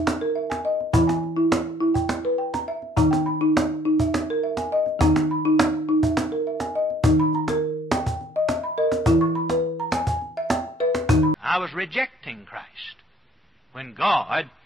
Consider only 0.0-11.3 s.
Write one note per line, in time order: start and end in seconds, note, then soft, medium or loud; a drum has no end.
0.00 0.90 D#3 medium
0.00 0.34 E5 medium
0.07 cajon slap medium
0.21 0.50 A#4 medium
0.35 0.79 E5 medium
0.50 0.94 G#5 medium
0.50 cajon slap soft
0.65 0.94 D#5 medium
0.80 cajon slap soft
0.93 2.93 E3 medium
0.93 1.23 E4 medium
0.93 1.37 B5 medium
0.93 cajon bass medium
1.07 1.52 G#5 medium
1.07 cajon slap soft
1.23 cajon slap soft
1.36 1.66 E4 medium
1.52 cajon slap medium
1.80 2.10 E4 medium
1.94 2.37 G5 medium
1.94 cajon bass soft
2.09 cajon slap soft
2.25 2.54 B4 medium
2.38 2.82 G5 medium
2.54 2.95 A#5 medium
2.54 cajon slap soft
2.68 2.97 E5 medium
2.82 cajon slap soft
2.96 4.97 D#3 medium
2.96 3.26 D#4 medium
2.96 3.41 A#5 medium
2.96 cajon bass soft
3.11 3.55 G5 medium
3.11 cajon slap soft
3.26 3.70 B5 medium
3.26 cajon slap soft
3.41 3.70 D#4 medium
3.57 cajon slap medium
3.85 4.14 D#4 medium
4.00 4.42 E5 medium
4.00 cajon bass soft
4.14 cajon slap medium
4.30 4.58 A#4 medium
4.43 4.87 E5 medium
4.57 5.01 G#5 medium
4.57 cajon slap soft
4.72 5.01 D#5 medium
4.86 cajon slap soft
4.99 6.99 D#3 medium
4.99 5.30 D#4 medium
4.99 5.45 A#5 medium
4.99 cajon bass medium
4.99 cajon slap soft
5.16 cajon slap soft
5.31 5.74 B5 medium
5.45 5.74 D#4 medium
5.59 cajon slap medium
5.89 6.17 D#4 medium
6.03 6.46 E5 medium
6.03 cajon bass soft
6.17 cajon slap medium
6.31 6.61 A#4 medium
6.31 cajon slap soft
6.47 6.90 E5 medium
6.60 7.04 G#5 medium
6.60 cajon slap soft
6.75 7.04 D#5 medium
6.90 cajon slap soft
7.04 9.03 D#3 medium
7.04 7.33 D#4 medium
7.04 cajon bass medium
7.20 7.63 B5 medium
7.33 7.77 A#5 medium
7.33 cajon slap soft
7.48 7.77 A#4 medium
7.48 cajon slap soft
7.91 8.06 G5 medium
7.91 cajon slap medium
8.06 8.50 G5 medium
8.06 cajon bass soft
8.21 cajon slap soft
8.36 8.64 D#5 medium
8.49 8.93 E5 medium
8.49 cajon slap medium
8.64 9.07 B5 medium
8.78 9.07 A#4 medium
8.78 9.21 D#5 medium
8.92 cajon slap soft
9.06 11.06 E3 medium
9.06 9.36 E4 medium
9.06 cajon bass medium
9.21 9.65 C#6 medium
9.35 9.79 B5 medium
9.35 cajon slap soft
9.50 9.79 B4 medium
9.50 cajon slap soft
9.80 10.23 A#5 medium
9.92 10.08 G#5 medium
9.92 cajon slap medium
10.07 10.52 G#5 medium
10.07 cajon bass soft
10.21 cajon slap soft
10.37 10.66 E5 medium
10.50 10.95 G5 medium
10.50 cajon slap medium
10.80 11.09 B4 medium
10.80 11.24 E5 medium
10.95 cajon slap soft
11.09 11.34 D#3 medium
11.09 11.34 D#4 medium
11.09 cajon bass medium
11.23 11.34 B5 medium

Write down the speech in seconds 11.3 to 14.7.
I was rejecting Christ when God